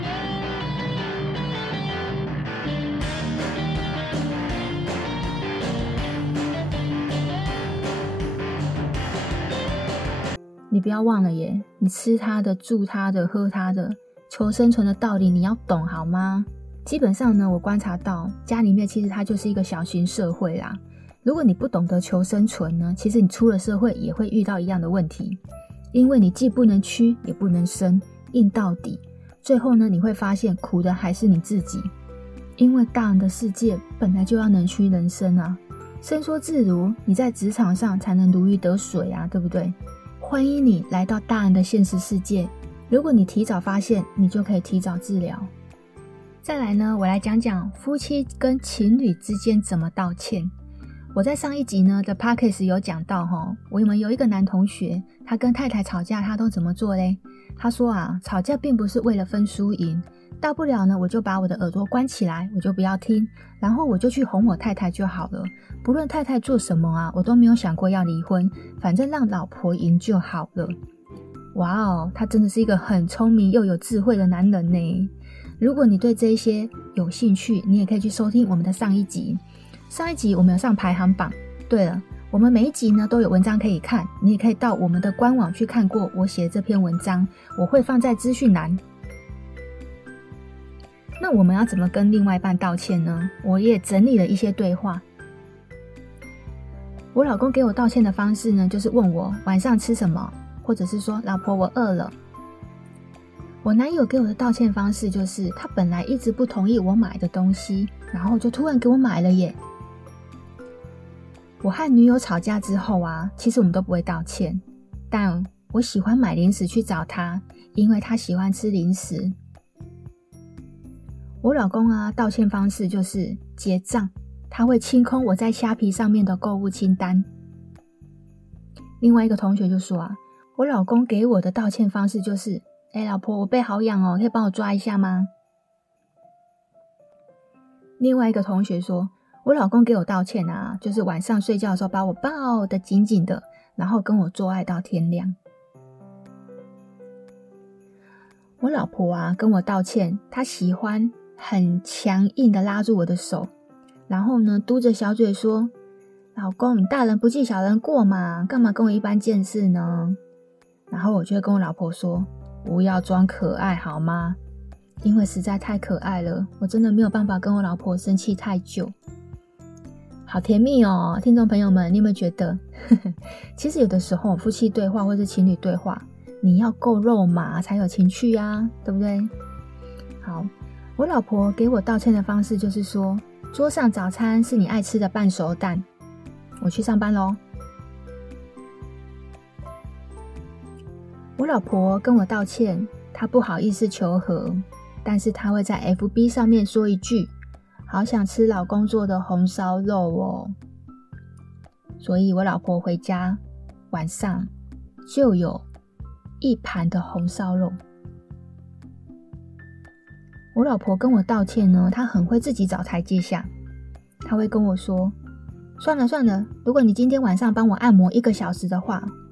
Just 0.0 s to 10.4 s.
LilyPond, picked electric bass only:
\new Staff \with { instrumentName = "Picked electric bass" } { \clef bass \time 4/4 \key g \mixolydian \tempo 4 = 162 b,,8 b,,8 b,,8 b,,8 b,,4 b,,8 b,,8 | b,,8 a,,8 f,8 b,,8 b,,8 a,8 b,,8 d,8 | ees,8 ees,8 ees,8 ees,8 ees,4 ees,8 bes,,8 | bes,,8 g,,8 f,8 bes,,8 bes,,8 g,8 bes,,8 f,,8 |
g,,8 g,,8 g,,8 g,,8 g,,4 g,,8 g,,8 | g,,8 f,,8 d,8 g,,8 g,,8 f,8 g,,8 e,,8 | f,,8 f,,8 f,,8 f,,8 f,,8 f,,8 f,,8 f,,8 | }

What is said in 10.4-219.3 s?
你不要忘了耶，你吃她的、住她的、喝她的，求生存的道理你要懂好吗？基本上呢，我观察到家里面其实它就是一个小型社会啦。如果你不懂得求生存呢，其实你出了社会也会遇到一样的问题，因为你既不能屈也不能伸，硬到底，最后呢，你会发现苦的还是你自己。因为大人的世界本来就要能屈能伸啊，伸缩自如，你在职场上才能如鱼得水啊，对不对？欢迎你来到大人的现实世界。如果你提早发现，你就可以提早治疗。再来呢，我来讲讲夫妻跟情侣之间怎么道歉。我在上一集呢的 podcast 有讲到哈，我们有一个男同学，他跟太太吵架，他都怎么做嘞？他说啊，吵架并不是为了分输赢，大不了呢，我就把我的耳朵关起来，我就不要听，然后我就去哄我太太就好了。不论太太做什么啊，我都没有想过要离婚，反正让老婆赢就好了。哇哦，他真的是一个很聪明又有智慧的男人呢。如果你对这些有兴趣，你也可以去收听我们的上一集。上一集我们有上排行榜。对了，我们每一集呢都有文章可以看，你也可以到我们的官网去看过我写的这篇文章，我会放在资讯栏。那我们要怎么跟另外一半道歉呢？我也整理了一些对话。我老公给我道歉的方式呢，就是问我晚上吃什么，或者是说老婆我饿了。我男友给我的道歉方式就是，他本来一直不同意我买的东西，然后就突然给我买了耶。我和女友吵架之后啊，其实我们都不会道歉，但我喜欢买零食去找他，因为他喜欢吃零食。我老公啊，道歉方式就是结账，他会清空我在虾皮上面的购物清单。另外一个同学就说啊，我老公给我的道歉方式就是。哎，老婆，我背好痒哦，可以帮我抓一下吗？另外一个同学说，我老公给我道歉啊，就是晚上睡觉的时候把我抱得紧紧的，然后跟我做爱到天亮。我老婆啊跟我道歉，她喜欢很强硬的拉住我的手，然后呢嘟着小嘴说：“老公，大人不计小人过嘛，干嘛跟我一般见识呢？”然后我就会跟我老婆说。不要装可爱好吗？因为实在太可爱了，我真的没有办法跟我老婆生气太久。好甜蜜哦，听众朋友们，你有没有觉得？其实有的时候夫妻对话或是情侣对话，你要够肉麻才有情趣啊，对不对？好，我老婆给我道歉的方式就是说，桌上早餐是你爱吃的半熟蛋。我去上班喽。我老婆跟我道歉，她不好意思求和，但是她会在 FB 上面说一句：“好想吃老公做的红烧肉哦。”所以，我老婆回家晚上就有一盘的红烧肉。我老婆跟我道歉呢，她很会自己找台阶下，她会跟我说：“算了算了，如果你今天晚上帮我按摩一个小时的话，